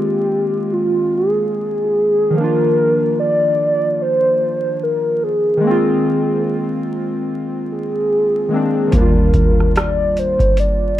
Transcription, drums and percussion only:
0, 0, Header, 1, 2, 480
1, 0, Start_track
1, 0, Key_signature, -3, "major"
1, 0, Tempo, 821918
1, 1375, Time_signature, 4, 2, 24, 8
1, 6422, End_track
2, 0, Start_track
2, 0, Title_t, "Drums"
2, 5211, Note_on_c, 9, 42, 87
2, 5215, Note_on_c, 9, 36, 99
2, 5270, Note_off_c, 9, 42, 0
2, 5274, Note_off_c, 9, 36, 0
2, 5452, Note_on_c, 9, 42, 54
2, 5454, Note_on_c, 9, 36, 91
2, 5511, Note_off_c, 9, 42, 0
2, 5512, Note_off_c, 9, 36, 0
2, 5608, Note_on_c, 9, 37, 30
2, 5667, Note_off_c, 9, 37, 0
2, 5698, Note_on_c, 9, 42, 84
2, 5708, Note_on_c, 9, 37, 119
2, 5756, Note_off_c, 9, 42, 0
2, 5767, Note_off_c, 9, 37, 0
2, 5938, Note_on_c, 9, 42, 58
2, 5996, Note_off_c, 9, 42, 0
2, 6070, Note_on_c, 9, 36, 85
2, 6075, Note_on_c, 9, 42, 33
2, 6128, Note_off_c, 9, 36, 0
2, 6133, Note_off_c, 9, 42, 0
2, 6173, Note_on_c, 9, 42, 78
2, 6232, Note_off_c, 9, 42, 0
2, 6422, End_track
0, 0, End_of_file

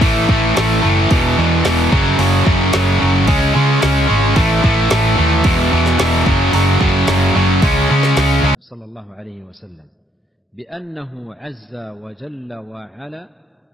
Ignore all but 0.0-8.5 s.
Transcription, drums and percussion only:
0, 0, Header, 1, 2, 480
1, 0, Start_track
1, 0, Tempo, 543971
1, 15, Time_signature, 4, 2, 24, 8
1, 7544, End_track
2, 0, Start_track
2, 0, Title_t, "Drums"
2, 12, Note_on_c, 9, 36, 107
2, 17, Note_on_c, 9, 46, 58
2, 100, Note_off_c, 9, 36, 0
2, 105, Note_off_c, 9, 46, 0
2, 254, Note_on_c, 9, 36, 84
2, 342, Note_off_c, 9, 36, 0
2, 500, Note_on_c, 9, 46, 56
2, 504, Note_on_c, 9, 38, 110
2, 588, Note_off_c, 9, 46, 0
2, 593, Note_off_c, 9, 38, 0
2, 976, Note_on_c, 9, 46, 65
2, 980, Note_on_c, 9, 36, 121
2, 1065, Note_off_c, 9, 46, 0
2, 1068, Note_off_c, 9, 36, 0
2, 1454, Note_on_c, 9, 46, 56
2, 1459, Note_on_c, 9, 38, 114
2, 1543, Note_off_c, 9, 46, 0
2, 1547, Note_off_c, 9, 38, 0
2, 1698, Note_on_c, 9, 36, 93
2, 1786, Note_off_c, 9, 36, 0
2, 1932, Note_on_c, 9, 46, 53
2, 2020, Note_off_c, 9, 46, 0
2, 2176, Note_on_c, 9, 36, 77
2, 2264, Note_off_c, 9, 36, 0
2, 2409, Note_on_c, 9, 46, 54
2, 2414, Note_on_c, 9, 38, 110
2, 2497, Note_off_c, 9, 46, 0
2, 2502, Note_off_c, 9, 38, 0
2, 2890, Note_on_c, 9, 46, 55
2, 2895, Note_on_c, 9, 36, 107
2, 2978, Note_off_c, 9, 46, 0
2, 2983, Note_off_c, 9, 36, 0
2, 3373, Note_on_c, 9, 46, 54
2, 3377, Note_on_c, 9, 38, 104
2, 3461, Note_off_c, 9, 46, 0
2, 3466, Note_off_c, 9, 38, 0
2, 3848, Note_on_c, 9, 46, 55
2, 3851, Note_on_c, 9, 36, 101
2, 3936, Note_off_c, 9, 46, 0
2, 3939, Note_off_c, 9, 36, 0
2, 4093, Note_on_c, 9, 36, 81
2, 4181, Note_off_c, 9, 36, 0
2, 4328, Note_on_c, 9, 46, 56
2, 4332, Note_on_c, 9, 38, 111
2, 4416, Note_off_c, 9, 46, 0
2, 4420, Note_off_c, 9, 38, 0
2, 4801, Note_on_c, 9, 46, 58
2, 4807, Note_on_c, 9, 36, 116
2, 4889, Note_off_c, 9, 46, 0
2, 4895, Note_off_c, 9, 36, 0
2, 5171, Note_on_c, 9, 38, 30
2, 5259, Note_off_c, 9, 38, 0
2, 5287, Note_on_c, 9, 46, 53
2, 5291, Note_on_c, 9, 38, 108
2, 5375, Note_off_c, 9, 46, 0
2, 5379, Note_off_c, 9, 38, 0
2, 5527, Note_on_c, 9, 36, 97
2, 5615, Note_off_c, 9, 36, 0
2, 5766, Note_on_c, 9, 46, 55
2, 5854, Note_off_c, 9, 46, 0
2, 6007, Note_on_c, 9, 36, 77
2, 6095, Note_off_c, 9, 36, 0
2, 6243, Note_on_c, 9, 46, 53
2, 6247, Note_on_c, 9, 38, 97
2, 6331, Note_off_c, 9, 46, 0
2, 6335, Note_off_c, 9, 38, 0
2, 6727, Note_on_c, 9, 36, 112
2, 6727, Note_on_c, 9, 46, 56
2, 6815, Note_off_c, 9, 36, 0
2, 6815, Note_off_c, 9, 46, 0
2, 7088, Note_on_c, 9, 38, 34
2, 7177, Note_off_c, 9, 38, 0
2, 7206, Note_on_c, 9, 46, 53
2, 7211, Note_on_c, 9, 38, 102
2, 7295, Note_off_c, 9, 46, 0
2, 7299, Note_off_c, 9, 38, 0
2, 7544, End_track
0, 0, End_of_file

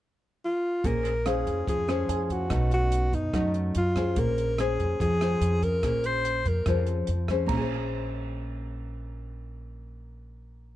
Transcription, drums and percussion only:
0, 0, Header, 1, 2, 480
1, 0, Start_track
1, 0, Key_signature, -5, "minor"
1, 0, Tempo, 415512
1, 970, Time_signature, 4, 2, 24, 8
1, 12429, End_track
2, 0, Start_track
2, 0, Title_t, "Drums"
2, 973, Note_on_c, 9, 36, 58
2, 974, Note_on_c, 9, 42, 43
2, 1089, Note_off_c, 9, 36, 0
2, 1090, Note_off_c, 9, 42, 0
2, 1213, Note_on_c, 9, 42, 25
2, 1329, Note_off_c, 9, 42, 0
2, 1453, Note_on_c, 9, 37, 57
2, 1453, Note_on_c, 9, 42, 43
2, 1568, Note_off_c, 9, 37, 0
2, 1568, Note_off_c, 9, 42, 0
2, 1695, Note_on_c, 9, 36, 22
2, 1698, Note_on_c, 9, 42, 26
2, 1811, Note_off_c, 9, 36, 0
2, 1814, Note_off_c, 9, 42, 0
2, 1935, Note_on_c, 9, 36, 56
2, 1942, Note_on_c, 9, 42, 45
2, 2051, Note_off_c, 9, 36, 0
2, 2058, Note_off_c, 9, 42, 0
2, 2180, Note_on_c, 9, 37, 55
2, 2180, Note_on_c, 9, 42, 27
2, 2296, Note_off_c, 9, 37, 0
2, 2296, Note_off_c, 9, 42, 0
2, 2417, Note_on_c, 9, 42, 44
2, 2533, Note_off_c, 9, 42, 0
2, 2653, Note_on_c, 9, 36, 21
2, 2660, Note_on_c, 9, 42, 27
2, 2769, Note_off_c, 9, 36, 0
2, 2775, Note_off_c, 9, 42, 0
2, 2890, Note_on_c, 9, 37, 55
2, 2890, Note_on_c, 9, 42, 46
2, 2891, Note_on_c, 9, 36, 55
2, 3006, Note_off_c, 9, 37, 0
2, 3006, Note_off_c, 9, 42, 0
2, 3007, Note_off_c, 9, 36, 0
2, 3136, Note_on_c, 9, 42, 27
2, 3251, Note_off_c, 9, 42, 0
2, 3371, Note_on_c, 9, 42, 42
2, 3487, Note_off_c, 9, 42, 0
2, 3613, Note_on_c, 9, 36, 23
2, 3619, Note_on_c, 9, 42, 25
2, 3729, Note_off_c, 9, 36, 0
2, 3734, Note_off_c, 9, 42, 0
2, 3853, Note_on_c, 9, 36, 57
2, 3855, Note_on_c, 9, 37, 58
2, 3855, Note_on_c, 9, 42, 39
2, 3968, Note_off_c, 9, 36, 0
2, 3971, Note_off_c, 9, 37, 0
2, 3971, Note_off_c, 9, 42, 0
2, 4091, Note_on_c, 9, 42, 24
2, 4207, Note_off_c, 9, 42, 0
2, 4328, Note_on_c, 9, 42, 40
2, 4444, Note_off_c, 9, 42, 0
2, 4572, Note_on_c, 9, 37, 56
2, 4572, Note_on_c, 9, 42, 24
2, 4573, Note_on_c, 9, 36, 23
2, 4687, Note_off_c, 9, 37, 0
2, 4687, Note_off_c, 9, 42, 0
2, 4688, Note_off_c, 9, 36, 0
2, 4809, Note_on_c, 9, 42, 43
2, 4814, Note_on_c, 9, 36, 60
2, 4925, Note_off_c, 9, 42, 0
2, 4930, Note_off_c, 9, 36, 0
2, 5059, Note_on_c, 9, 42, 25
2, 5175, Note_off_c, 9, 42, 0
2, 5296, Note_on_c, 9, 37, 59
2, 5296, Note_on_c, 9, 42, 42
2, 5411, Note_off_c, 9, 37, 0
2, 5411, Note_off_c, 9, 42, 0
2, 5537, Note_on_c, 9, 36, 22
2, 5543, Note_on_c, 9, 42, 25
2, 5653, Note_off_c, 9, 36, 0
2, 5658, Note_off_c, 9, 42, 0
2, 5778, Note_on_c, 9, 36, 58
2, 5783, Note_on_c, 9, 42, 45
2, 5893, Note_off_c, 9, 36, 0
2, 5899, Note_off_c, 9, 42, 0
2, 6020, Note_on_c, 9, 37, 59
2, 6020, Note_on_c, 9, 42, 28
2, 6136, Note_off_c, 9, 37, 0
2, 6136, Note_off_c, 9, 42, 0
2, 6257, Note_on_c, 9, 42, 50
2, 6372, Note_off_c, 9, 42, 0
2, 6497, Note_on_c, 9, 36, 24
2, 6501, Note_on_c, 9, 42, 26
2, 6612, Note_off_c, 9, 36, 0
2, 6616, Note_off_c, 9, 42, 0
2, 6735, Note_on_c, 9, 36, 54
2, 6736, Note_on_c, 9, 37, 54
2, 6736, Note_on_c, 9, 42, 45
2, 6851, Note_off_c, 9, 36, 0
2, 6851, Note_off_c, 9, 37, 0
2, 6851, Note_off_c, 9, 42, 0
2, 6977, Note_on_c, 9, 42, 27
2, 7092, Note_off_c, 9, 42, 0
2, 7219, Note_on_c, 9, 42, 44
2, 7335, Note_off_c, 9, 42, 0
2, 7455, Note_on_c, 9, 36, 22
2, 7458, Note_on_c, 9, 42, 25
2, 7571, Note_off_c, 9, 36, 0
2, 7574, Note_off_c, 9, 42, 0
2, 7692, Note_on_c, 9, 37, 63
2, 7692, Note_on_c, 9, 42, 43
2, 7695, Note_on_c, 9, 36, 57
2, 7808, Note_off_c, 9, 37, 0
2, 7808, Note_off_c, 9, 42, 0
2, 7810, Note_off_c, 9, 36, 0
2, 7931, Note_on_c, 9, 42, 26
2, 8046, Note_off_c, 9, 42, 0
2, 8169, Note_on_c, 9, 42, 39
2, 8284, Note_off_c, 9, 42, 0
2, 8414, Note_on_c, 9, 36, 23
2, 8414, Note_on_c, 9, 37, 58
2, 8414, Note_on_c, 9, 42, 24
2, 8529, Note_off_c, 9, 37, 0
2, 8529, Note_off_c, 9, 42, 0
2, 8530, Note_off_c, 9, 36, 0
2, 8650, Note_on_c, 9, 49, 62
2, 8655, Note_on_c, 9, 36, 73
2, 8765, Note_off_c, 9, 49, 0
2, 8770, Note_off_c, 9, 36, 0
2, 12429, End_track
0, 0, End_of_file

